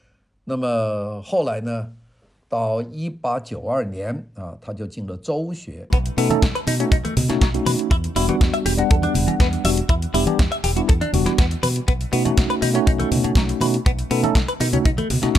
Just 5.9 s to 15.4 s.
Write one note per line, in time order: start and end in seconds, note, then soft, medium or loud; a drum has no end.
5.93 6.08 B1 loud
5.93 5.97 B3 medium
5.93 kick loud
5.93 closed hi-hat medium
6.06 closed hi-hat soft
6.17 6.29 B2 loud
6.17 6.28 A3 medium
6.17 6.27 B3 medium
6.17 6.28 C#4 medium
6.17 6.28 D#4 medium
6.17 6.29 A4 loud
6.17 open hi-hat loud
6.17 muted conga soft
6.29 6.36 B2 loud
6.29 6.44 A3 loud
6.29 6.44 C#4 medium
6.29 6.44 D#4 medium
6.29 6.44 A4 loud
6.29 muted fingered electric bass stroke soft
6.29 closed hi-hat soft
6.29 high conga medium
6.42 6.50 B1 loud
6.42 kick loud
6.42 snare loud
6.42 closed hi-hat medium
6.55 6.59 B4 medium
6.55 closed hi-hat soft
6.67 6.83 B2 medium
6.67 6.74 D#4 loud
6.67 open hi-hat loud
6.67 muted conga medium
6.79 6.94 A3 medium
6.79 6.94 C#4 medium
6.79 6.84 C#4 medium
6.79 6.94 D#4 medium
6.79 6.94 F#4 loud
6.79 closed hi-hat soft
6.92 7.00 B1 loud
6.92 6.96 D#4 medium
6.92 kick loud
6.92 closed hi-hat medium
7.05 7.14 A3 loud
7.05 muted fingered electric bass stroke soft
7.05 closed hi-hat soft
7.05 high conga medium
7.17 7.29 B2 loud
7.17 open hi-hat loud
7.17 low conga medium
7.29 7.36 B2 loud
7.29 7.43 A3 medium
7.29 7.43 C#4 medium
7.29 7.44 D#4 medium
7.29 7.44 F#4 loud
7.29 muted fingered electric bass stroke soft
7.29 snare soft
7.29 closed hi-hat soft
7.41 7.57 B1 medium
7.41 7.48 F#3 medium
7.41 kick loud
7.41 snare loud
7.41 closed hi-hat medium
7.54 7.90 A3 medium
7.54 7.90 C#4 medium
7.54 7.90 D#4 medium
7.54 7.90 F#4 medium
7.54 closed hi-hat soft
7.66 7.74 B2 loud
7.66 7.70 B4 medium
7.66 open hi-hat loud
7.66 high conga loud
7.79 closed hi-hat soft
7.91 8.07 E2 loud
7.91 7.95 E4 medium
7.91 kick loud
7.91 closed hi-hat medium
8.04 closed hi-hat soft
8.15 8.28 E1 loud
8.15 8.25 G3 medium
8.15 8.25 B3 medium
8.15 8.26 D4 medium
8.15 8.26 E4 medium
8.15 8.26 F#4 medium
8.15 open hi-hat loud
8.15 muted conga soft
8.28 8.35 E3 loud
8.28 8.75 G3 medium
8.28 8.75 B3 medium
8.28 8.75 D4 medium
8.28 8.75 F#4 medium
8.28 muted fingered electric bass stroke soft
8.28 closed hi-hat soft
8.28 high conga loud
8.41 8.49 E2 loud
8.41 kick loud
8.41 snare loud
8.41 closed hi-hat medium
8.54 8.57 E5 medium
8.54 closed hi-hat soft
8.65 8.81 E1 medium
8.65 8.72 G4 loud
8.65 open hi-hat loud
8.65 muted conga medium
8.77 9.61 G3 loud
8.77 9.62 B3 medium
8.77 9.62 D4 medium
8.77 8.82 F#4 medium
8.77 9.62 F#5 loud
8.77 closed hi-hat soft
8.91 9.06 E2 medium
8.91 8.94 A4 medium
8.91 kick loud
8.91 closed hi-hat medium
9.03 9.12 D4 loud
9.03 closed hi-hat soft
9.03 high conga medium
9.14 9.27 E1 medium
9.14 open hi-hat loud
9.14 low conga medium
9.27 9.34 E3 loud
9.27 muted fingered electric bass stroke soft
9.27 closed hi-hat soft
9.27 muted conga soft
9.40 9.55 E2 medium
9.40 9.46 B3 medium
9.40 kick loud
9.40 snare loud
9.40 closed hi-hat medium
9.53 closed hi-hat soft
9.64 9.80 E1 medium
9.64 9.79 G3 medium
9.64 9.79 B3 medium
9.64 9.79 D4 medium
9.64 9.79 F#4 medium
9.64 9.69 E5 medium
9.64 open hi-hat loud
9.64 muted conga soft
9.64 high conga loud
9.77 closed hi-hat soft
9.89 10.05 E2 loud
9.89 9.93 E4 medium
9.89 kick loud
9.89 closed hi-hat medium
10.02 closed hi-hat soft
10.14 10.26 E1 loud
10.14 10.25 G3 medium
10.14 10.25 B3 medium
10.14 10.25 D4 medium
10.14 10.24 E4 medium
10.14 10.25 G4 loud
10.14 open hi-hat loud
10.14 muted conga soft
10.26 10.33 E3 loud
10.26 10.41 G3 loud
10.26 10.41 B3 medium
10.26 10.41 D4 medium
10.26 10.41 G4 loud
10.26 muted fingered electric bass stroke soft
10.26 closed hi-hat soft
10.26 high conga medium
10.39 10.47 E2 loud
10.39 kick loud
10.39 snare loud
10.39 closed hi-hat medium
10.52 10.55 E5 medium
10.52 closed hi-hat soft
10.64 10.79 E1 medium
10.64 10.70 G4 loud
10.64 open hi-hat loud
10.64 muted conga medium
10.76 10.90 G3 medium
10.76 10.90 B3 medium
10.76 10.91 D4 medium
10.76 10.91 E4 loud
10.76 10.80 F#4 medium
10.76 closed hi-hat soft
10.89 11.01 E2 medium
10.89 10.92 A4 medium
10.89 kick loud
10.89 closed hi-hat medium
11.01 11.10 D4 loud
11.01 muted fingered electric bass stroke soft
11.01 closed hi-hat soft
11.01 high conga medium
11.13 11.25 E1 medium
11.13 11.36 G3 medium
11.13 11.36 B3 medium
11.13 11.36 D4 medium
11.13 11.37 F#4 loud
11.13 open hi-hat loud
11.13 low conga medium
11.26 11.32 E3 loud
11.26 muted fingered electric bass stroke soft
11.26 snare soft
11.26 closed hi-hat soft
11.38 11.54 E2 medium
11.38 11.45 B3 medium
11.38 kick loud
11.38 snare loud
11.38 closed hi-hat medium
11.51 closed hi-hat soft
11.63 11.79 B2 medium
11.63 11.67 B4 medium
11.63 open hi-hat loud
11.63 high conga medium
11.76 closed hi-hat soft
11.88 12.04 B1 loud
11.88 11.92 B3 medium
11.88 kick loud
11.88 closed hi-hat medium
12.01 closed hi-hat soft
12.12 12.25 B2 loud
12.12 12.22 A3 medium
12.12 12.22 B3 medium
12.12 12.22 C#4 medium
12.12 12.22 D#4 medium
12.12 12.23 F#4 medium
12.12 open hi-hat loud
12.12 muted conga soft
12.25 12.31 B2 loud
12.25 12.72 A3 medium
12.25 12.72 C#4 medium
12.25 12.72 D#4 medium
12.25 12.72 F#4 medium
12.25 muted fingered electric bass stroke soft
12.25 closed hi-hat soft
12.25 high conga medium
12.37 12.45 B1 medium
12.37 kick loud
12.37 snare loud
12.37 closed hi-hat medium
12.50 12.54 B4 medium
12.50 closed hi-hat soft
12.62 12.78 B2 medium
12.62 12.69 D#4 loud
12.62 open hi-hat loud
12.62 muted conga medium
12.74 13.58 A3 loud
12.74 13.58 C#4 medium
12.74 12.79 C#4 medium
12.74 13.59 D#4 medium
12.74 13.59 F#4 loud
12.74 closed hi-hat soft
12.87 13.03 B1 medium
12.87 12.91 D#4 medium
12.87 kick loud
12.87 closed hi-hat medium
12.99 13.09 A3 loud
12.99 closed hi-hat soft
12.99 high conga medium
13.12 13.24 B2 medium
13.12 open hi-hat loud
13.12 low conga medium
13.24 13.30 B2 loud
13.24 muted fingered electric bass stroke soft
13.24 closed hi-hat soft
13.24 muted conga medium
13.35 13.52 B1 medium
13.35 13.43 F#3 medium
13.35 kick loud
13.35 snare loud
13.35 closed hi-hat medium
13.49 closed hi-hat soft
13.61 13.77 B2 medium
13.61 13.75 A3 medium
13.61 13.76 C#4 medium
13.61 13.76 D#4 medium
13.61 13.76 F#4 medium
13.61 13.65 B4 medium
13.61 open hi-hat loud
13.61 muted conga medium
13.61 high conga medium
13.74 closed hi-hat soft
13.86 14.02 B1 loud
13.86 13.90 B3 medium
13.86 kick loud
13.86 closed hi-hat medium
13.99 closed hi-hat soft
14.11 14.23 B2 loud
14.11 14.22 A3 medium
14.11 14.20 B3 medium
14.11 14.22 C#4 medium
14.11 14.22 D#4 medium
14.11 14.22 A4 loud
14.11 open hi-hat loud
14.11 muted conga soft
14.23 14.30 B2 loud
14.23 14.37 A3 loud
14.23 14.37 C#4 loud
14.23 14.38 D#4 medium
14.23 14.38 A4 loud
14.23 muted fingered electric bass stroke soft
14.23 closed hi-hat soft
14.23 high conga medium
14.35 14.43 B1 medium
14.35 kick loud
14.35 snare loud
14.35 closed hi-hat medium
14.48 14.52 B4 medium
14.48 closed hi-hat soft
14.60 14.76 B2 medium
14.60 14.67 D#4 loud
14.60 open hi-hat loud
14.60 muted conga medium
14.73 14.87 A3 medium
14.73 14.87 C#4 medium
14.73 14.77 C#4 medium
14.73 14.87 D#4 medium
14.73 14.87 F#4 loud
14.73 closed hi-hat soft
14.73 low conga medium
14.85 14.97 B1 medium
14.85 14.89 D#4 medium
14.85 kick loud
14.85 closed hi-hat medium
14.98 15.07 A3 loud
14.98 muted fingered electric bass stroke soft
14.98 closed hi-hat soft
14.98 high conga medium
15.10 15.18 B2 medium
15.10 open hi-hat loud
15.10 low conga medium
15.22 15.29 B2 loud
15.22 15.36 A3 medium
15.22 15.37 C#4 medium
15.22 15.37 D#4 medium
15.22 15.37 F#4 loud
15.22 muted fingered electric bass stroke soft
15.22 snare soft
15.22 closed hi-hat soft
15.35 15.38 F#3 medium
15.35 closed hi-hat medium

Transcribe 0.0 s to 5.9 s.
那么后来呢，到一八九二年啊，他就进了州学。